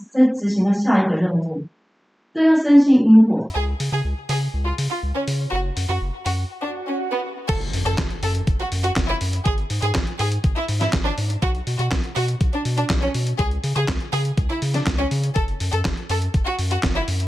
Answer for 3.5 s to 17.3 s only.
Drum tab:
CC |----------------|----------------|x---------------|----------------|
HH |--o---o---o---o-|--o---o---------|xxoxxxoxxxoxxxox|xxoxxxoxxxoxxxox|
CP |----------------|----------------|----x-------x---|----x-------x---|
SD |----------------|----------------|----o-------o---|----o------oo---|
BD |----------------|----------------|o---o---o---o---|o---o---o---o---|

CC |----------------|----------------|----------------|
HH |xxoxxxoxxxoxxxox|xxoxxxoxxxoxxxox|xxoxxxoxxxoxxxox|
CP |----x-------x---|----x-------x---|----x-------x---|
SD |----o-------o---|----o------oo---|----o-------o---|
BD |o---o---o---o---|o---o---o---o---|o---o---o---o---|